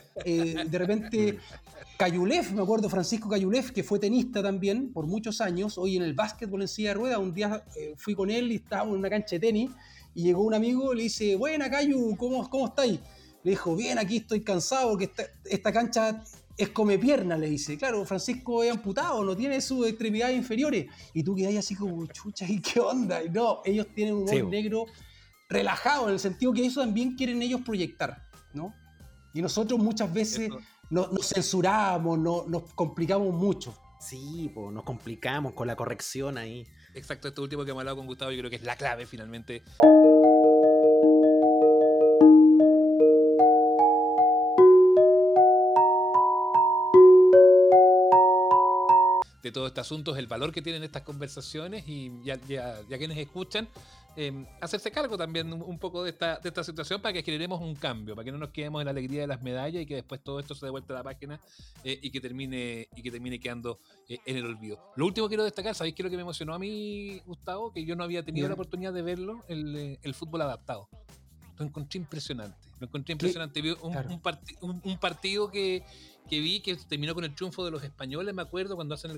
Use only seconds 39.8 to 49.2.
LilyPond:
\new Staff \with { instrumentName = "Celesta" } { \time 6/8 \key ees \minor \tempo 4. = 51 << { ees'16 bes'16 ges''16 bes'16 ees''16 bes'16 ees'16 ees''16 ges''16 bes'16 ees''16 bes'16 | ees'8 ees''8 bes'8 ges''8 aes''8 ges''8 | ges'8 ees''8 ges''8 bes''8 ces'''8 bes''8 | ges'8 des''8 ges''8 bes''8 ces'''8 bes''8 | } \\ { ees''4. r4. | r2. | r2. | r2. | } >> }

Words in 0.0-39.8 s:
Eh, de repente, Cayulef, me acuerdo, Francisco Cayulef, que fue tenista también por muchos años, hoy en el básquetbol en silla de ruedas, un día eh, fui con él y estábamos en una cancha de tenis, y llegó un amigo le dice, buena Cayu, ¿cómo, cómo estáis? Le dijo, bien, aquí estoy cansado porque esta, esta cancha es come pierna, le dice. Claro, Francisco es amputado, no tiene sus extremidades inferiores. Y tú quedas así como, chucha, ¿y qué onda? Y no, ellos tienen un humor Sí, negro relajado, en el sentido que eso también quieren ellos proyectar, ¿no? Y nosotros muchas veces Eso. no- nos censuramos, no- nos complicamos mucho. Sí, pues nos complicamos con la corrección ahí. Exacto, esto último que hemos hablado con Gustavo, yo creo que es la clave finalmente